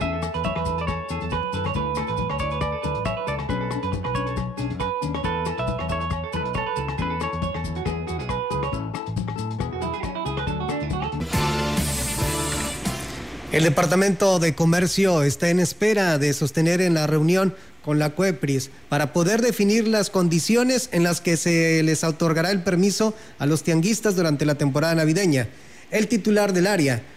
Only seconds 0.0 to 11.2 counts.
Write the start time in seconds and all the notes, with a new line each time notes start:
0.01 E2 C#4 E4 G#4 A4 E5, kick, closed hi-hat, muted conga, maracas
0.13 A4
0.22 A4, muted nylon-string guitar stroke, cross-stick, closed hi-hat, muted conga, low agogo, maracas
0.34 E2 B4, closed hi-hat, maracas
0.44 C#5 E5, kick, closed hi-hat, high conga, maracas
0.55 E2 B4, cross-stick, low agogo
0.65 E4 A4, kick, closed hi-hat, maracas
0.78 A4 D5, closed hi-hat, maracas
0.87 A4 C#5, kick, cross-stick, closed hi-hat, muted conga, high conga, low agogo, maracas
1.09 E2 E4 G#4 A4, closed hi-hat, maracas
1.21 E2 A4, closed hi-hat, high conga, maracas
1.30 B4, kick, cross-stick, closed hi-hat, high conga, low agogo, maracas
1.43 high conga
1.53 F#2 E4 A4 B4, closed hi-hat, low conga, maracas
1.64 C#5, cross-stick, closed hi-hat, low conga, low agogo, maracas
1.74 D2 A3 E4 A4 B4, kick, closed hi-hat, maracas
1.95 A4, cross-stick, closed hi-hat, muted conga, low agogo, maracas
1.99 E4
2.07 A1 B4, closed hi-hat, maracas
2.17 kick, closed hi-hat, high conga, maracas
2.30 D2 C#5, cross-stick, low agogo
2.39 C#5 D5, muted nylon-string guitar stroke, kick, closed hi-hat, maracas
2.43 E4
2.50 B4, closed hi-hat, maracas
2.61 D5, kick, cross-stick, closed hi-hat, muted conga, low agogo, maracas
2.72 A4
2.82 D2 E4 A4 B4, closed hi-hat, high conga, maracas
2.95 A1, closed hi-hat
3.05 C#5 E5, kick, cross-stick, closed hi-hat, muted conga, high conga, low agogo, maracas
3.17 B4
3.27 C#2 E4 A4 D5, closed hi-hat, maracas
3.39 cross-stick, closed hi-hat, low agogo
3.49 B1 F#3 C#4 D4 G#4 B4, kick, closed hi-hat, maracas
3.61 A4
3.71 C#4 D4, cross-stick, closed hi-hat, muted conga, low agogo, maracas
3.83 F#2 B4, closed hi-hat, maracas
3.92 muted clean electric guitar stroke, kick, closed hi-hat, high conga, maracas
4.04 B1 B4, cross-stick, low agogo
4.15 C#4 D4 C#5, kick, closed hi-hat, maracas
4.26 A4, closed hi-hat, maracas
4.37 muted clean electric guitar stroke, kick, cross-stick, closed hi-hat, muted conga, high conga, low agogo, maracas
4.57 B1 C#4 D4 G#4, closed hi-hat, maracas
4.70 F#2, closed hi-hat
4.80 B4, kick, cross-stick, closed hi-hat, low agogo, maracas
5.01 D#2 C#4 D4, closed hi-hat, high conga, low conga, maracas
5.14 C#5, cross-stick, closed hi-hat, low agogo
5.23 E2 B3 E4 A4 B4, kick, closed hi-hat, maracas
5.45 E4 A4, cross-stick, closed hi-hat, low agogo, maracas
5.58 B1 B4 E5, closed hi-hat, maracas
5.67 kick, closed hi-hat, high conga, maracas
5.78 E2 C#5, cross-stick, low agogo
5.89 E4 A4 C#5 E5, kick, closed hi-hat, maracas
6.00 C#5, closed hi-hat, maracas
6.10 kick, cross-stick, closed hi-hat, muted conga, low agogo, maracas
6.24 A4
6.33 E2 E4 A4 B4, closed hi-hat, high conga, maracas
6.44 B1, closed hi-hat
6.54 A4 C#5, kick, cross-stick, closed hi-hat, muted conga, high conga, low agogo, maracas
6.66 B4
6.76 C#2 E4 A4, muted nylon-string guitar stroke, closed hi-hat, maracas
6.88 cross-stick, closed hi-hat, low agogo
6.98 E2 C#4 E4 G#4 A4 B4, kick, closed hi-hat, maracas
7.10 A4
7.20 E4 A4 C#5, cross-stick, closed hi-hat, muted conga, low agogo, maracas
7.33 E2, closed hi-hat, maracas
7.42 C#5, kick, closed hi-hat, high conga, maracas
7.54 E2 A4, cross-stick, low agogo
7.64 E4, muted nylon-string guitar stroke, kick, closed hi-hat, low conga, maracas
7.75 F#4, closed hi-hat, maracas
7.85 E2 B3 E4 G#4, kick, cross-stick, closed hi-hat, muted conga, high conga, low agogo, maracas
8.07 E2 E4 F#4 G#4, closed hi-hat, maracas
8.19 B1 G#4, closed hi-hat, maracas
8.29 B4, kick, cross-stick, closed hi-hat, muted conga, low agogo, maracas
8.50 C#2 E4 G#4 B4, closed hi-hat, high conga, low conga, maracas
8.63 C#5, cross-stick, closed hi-hat, low agogo, maracas
8.72 A1 C#4 E4 A4, kick, closed hi-hat, muted conga, maracas
8.93 E4 A4, cross-stick, closed hi-hat, low agogo, maracas
9.06 A1, closed hi-hat, maracas
9.17 kick, closed hi-hat, high conga, maracas
9.28 cross-stick, low agogo
9.36 A2 E4 A4, closed hi-hat, maracas
9.51 closed hi-hat
9.58 E1 B3 E4 G#4, kick, cross-stick, closed hi-hat, muted conga, low agogo, maracas
9.73 E1 F#4
9.80 E4 G#4, muted nylon-string guitar stroke, closed hi-hat, muted conga, high conga, maracas
9.94 G#4, closed hi-hat, maracas
10.03 C#4, kick, cross-stick, closed hi-hat, high conga, low agogo, maracas
10.15 E4
10.25 C#2 E4 G#4, closed hi-hat, muted conga, maracas
10.37 B4, cross-stick, closed hi-hat, low agogo
10.46 D2 F#3 A3 D4 A4, kick, closed hi-hat, maracas
10.60 F#4
10.68 A3 D4 A4, cross-stick, closed hi-hat, low conga, low agogo, maracas
10.80 D2 E4, closed hi-hat, maracas
10.90 F#4, kick, closed hi-hat, high conga, maracas
11.02 A4, cross-stick, low agogo
11.12 D2 A3 D4 A4, closed hi-hat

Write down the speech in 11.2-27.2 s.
El Departamento de Comercio está en espera de sostener en la reunión con la CUEPRIS para poder definir las condiciones en las que se les otorgará el permiso a los tianguistas durante la temporada navideña. El titular del área,